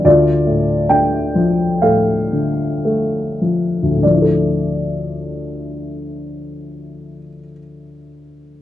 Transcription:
0.05 D2 F4 D5
0.47 A2
0.89 D3 G5
1.35 F3
1.82 A2 A4 F5
2.33 D3
2.85 A3
3.42 F3
3.83 D2
3.91 A2
3.98 D3
4.03 F3 D5
4.14 E4
4.22 A4

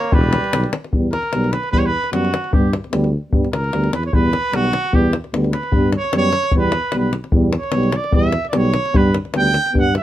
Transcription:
Already playing: A#3 C#5
0.04 davul high
0.12 E1 G3 B4, davul low
0.24 davul high
0.33 davul high
0.44 davul high
0.53 B1, davul high
0.64 davul high
0.73 davul high
0.84 davul high
0.93 E2 G3 B3, davul low
1.12 A#4, davul high
1.23 davul high
1.33 B1 G3 B3, davul high
1.44 davul high
1.52 B4, davul high
1.63 davul high
1.71 E2 G3 B3 B4, davul low
1.78 C#5
1.86 B4
2.04 davul high
2.12 F#2 G3 B3 F#4, davul high
2.25 davul high
2.34 davul high
2.44 davul high
2.53 G2 G3 B3 G4, davul low
2.73 davul high
2.84 davul high
2.92 D2 G3 B3, davul high
3.04 davul high
3.32 G2 G3 B3, davul low
3.44 davul high
3.53 C#2 A#4, davul high
3.64 davul high
3.73 D2 G3 B3, davul high
3.84 davul high
3.93 E2 B4, davul high
4.03 C#5, davul high
4.13 E2 G3 B3 B4, davul low
4.33 davul high
4.52 B1 G3 B3 F#4, davul high
4.64 davul high
4.73 davul high
4.85 davul high
4.93 E2 G3 B3 G4, davul low
5.13 davul high
5.24 davul high
5.33 D2 G3 B3, davul high
5.44 davul high
5.53 B4, davul high
5.63 davul high
5.72 G2 G3 B3, davul low
5.93 davul high
5.97 C#5
6.04 davul high
6.13 F#2 G3 B3, davul high
6.17 C#5
6.23 davul high
6.33 davul high
6.43 davul high
6.51 E2 G3 B3, davul low
6.58 B4
6.72 davul high
6.92 B1 G3 B3, davul high
6.98 B4
7.13 davul high
7.24 davul high
7.32 E2 G3 B3, davul low
7.53 davul high
7.58 C#5
7.63 davul high
7.72 B1 G3 B3, davul high
7.83 davul high
7.92 D5, davul high
8.04 davul high
8.12 E2 G3 B3 E5, davul low
8.32 davul high
8.45 davul high
8.49 D5
8.53 B1 G3 B3 C#5, davul high
8.65 davul high
8.74 davul high
8.85 davul high
8.93 G2 G3 B3 B4, davul low
9.14 davul high
9.25 davul high
9.34 D2 G3 B3, davul high
9.38 G5
9.45 davul high
9.54 davul high
9.66 davul high
9.73 G2 G3 B3, davul low
9.79 F#5
9.95 E5, davul high

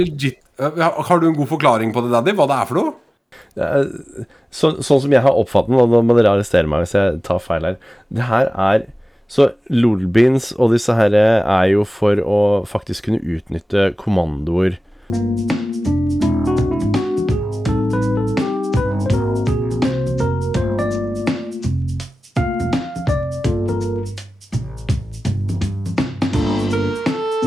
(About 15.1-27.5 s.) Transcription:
Already playing: G1 A3 F4
15.13 A#3, shaker
15.37 shaker
15.48 snare, closed hi-hat, shaker
15.73 shaker
15.85 F1 D4, low conga, shaker
16.10 shaker
16.20 E1 G#3 C4 D4 E4, closed hi-hat, shaker
16.45 F#4, shaker
16.57 kick, low conga, shaker
16.71 E4
16.80 G#1, high conga, shaker
16.94 F#4, snare, closed hi-hat, shaker
17.17 high conga, shaker
17.29 G#1 G#4, kick, low conga, shaker
17.52 shaker
17.65 A1 G3 C4 D#4 A4, kick, closed hi-hat, shaker
17.90 B4, high conga, shaker
18.02 shaker
18.17 A4
18.27 shaker
18.37 G4, snare, closed hi-hat, shaker
18.64 shaker
18.73 G1, kick, low conga, shaker
18.75 B4, shaker
19.00 shaker
19.06 G#1 C5
19.10 A#3 C4 F#4 A#4, kick, closed hi-hat, shaker
19.36 shaker
19.46 A#1, kick, low conga, shaker
19.47 G#4, shaker
19.71 high conga, shaker
19.82 C2 C5, snare, closed hi-hat, shaker
20.07 high conga, shaker
20.18 F1, low conga, shaker
20.20 A#4, shaker
20.42 shaker
20.54 G1 A3 A#3 F4 C5, kick, closed hi-hat, shaker
20.79 D5, high conga, shaker
20.91 shaker
21.16 shaker
21.27 snare, closed hi-hat, shaker
21.52 shaker
21.63 F1, low conga, shaker
21.88 shaker
22.00 closed hi-hat, shaker
22.24 shaker
22.36 A3 A#3 F4 F5, kick, low conga, shaker
22.60 E1, high conga, shaker
22.73 snare, closed hi-hat, shaker
22.96 high conga, shaker
23.07 F1 D5, kick, low conga, shaker
23.32 shaker
23.44 G1 A#3 F4 A4, kick, closed hi-hat, shaker
23.68 A#4, high conga, shaker
23.81 shaker
24.06 shaker
24.17 closed hi-hat, shaker
24.41 shaker
24.52 A1, low conga, shaker
24.78 shaker
24.89 kick, closed hi-hat, shaker
25.13 shaker
25.25 G1, closed hi-hat, low conga, shaker
25.49 high conga, shaker
25.61 G2, closed hi-hat, shaker
25.86 high conga, shaker
25.97 G2, snare, low conga, shaker
25.99 shaker
26.22 snare, shaker
26.32 G1 A3 D4 F4 A4, kick, closed hi-hat, crash, shaker
26.38 A#3
26.59 shaker
26.70 A#4, shaker
26.95 shaker
27.06 A4, snare, closed hi-hat, shaker
27.31 shaker
27.42 B3 C4 D4, low conga, shaker

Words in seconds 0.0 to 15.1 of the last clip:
Legit, har du en god forklaring på det, Daddy? Hva det er for noe? Så, sånn som jeg har oppfattet den, og nå må dere arrestere meg hvis jeg tar feil her Det her er Så lolbeans og disse her er jo for å faktisk kunne utnytte kommandoer